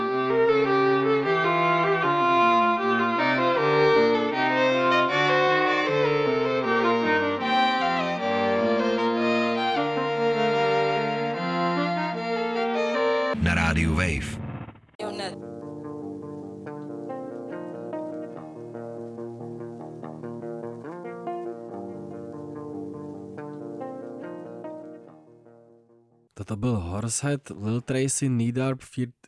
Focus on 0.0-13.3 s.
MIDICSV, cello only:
0, 0, Header, 1, 2, 480
1, 0, Start_track
1, 0, Key_signature, -2, "minor"
1, 0, Tempo, 769231
1, 305, Time_signature, 3, 2, 24, 8
1, 4628, Tempo, 788436
1, 4629, Key_signature, -2, "major"
1, 8232, End_track
2, 0, Start_track
2, 0, Title_t, "Cello"
2, 0, Program_c, 0, 42
2, 65, Note_on_c, 0, 48, 58
2, 299, Note_off_c, 0, 48, 0
2, 305, Note_on_c, 0, 49, 74
2, 782, Note_on_c, 0, 52, 75
2, 792, Note_off_c, 0, 49, 0
2, 1264, Note_on_c, 0, 50, 63
2, 1273, Note_off_c, 0, 52, 0
2, 1384, Note_on_c, 0, 48, 62
2, 1394, Note_off_c, 0, 50, 0
2, 1504, Note_on_c, 0, 46, 70
2, 1514, Note_off_c, 0, 48, 0
2, 1625, Note_on_c, 0, 45, 61
2, 1634, Note_off_c, 0, 46, 0
2, 1742, Note_off_c, 0, 45, 0
2, 1745, Note_on_c, 0, 46, 74
2, 1981, Note_off_c, 0, 46, 0
2, 1988, Note_on_c, 0, 48, 71
2, 2222, Note_off_c, 0, 48, 0
2, 2227, Note_on_c, 0, 50, 78
2, 2461, Note_off_c, 0, 50, 0
2, 2466, Note_on_c, 0, 46, 62
2, 2700, Note_off_c, 0, 46, 0
2, 2704, Note_on_c, 0, 48, 64
2, 3176, Note_off_c, 0, 48, 0
2, 3185, Note_on_c, 0, 50, 75
2, 3421, Note_off_c, 0, 50, 0
2, 3425, Note_on_c, 0, 51, 69
2, 3664, Note_on_c, 0, 50, 76
2, 3673, Note_off_c, 0, 51, 0
2, 3904, Note_on_c, 0, 48, 66
2, 3914, Note_off_c, 0, 50, 0
2, 4145, Note_on_c, 0, 46, 66
2, 4155, Note_off_c, 0, 48, 0
2, 4387, Note_on_c, 0, 43, 66
2, 4396, Note_off_c, 0, 46, 0
2, 4626, Note_off_c, 0, 43, 0
2, 4630, Note_on_c, 0, 39, 55
2, 4851, Note_off_c, 0, 39, 0
2, 4870, Note_on_c, 0, 41, 55
2, 5101, Note_off_c, 0, 41, 0
2, 5107, Note_on_c, 0, 43, 69
2, 5345, Note_on_c, 0, 45, 62
2, 5355, Note_off_c, 0, 43, 0
2, 5582, Note_on_c, 0, 46, 59
2, 5591, Note_off_c, 0, 45, 0
2, 6053, Note_off_c, 0, 46, 0
2, 6057, Note_on_c, 0, 50, 59
2, 7032, Note_on_c, 0, 53, 54
2, 7041, Note_off_c, 0, 50, 0
2, 7518, Note_off_c, 0, 53, 0
2, 8232, End_track
0, 0, End_of_file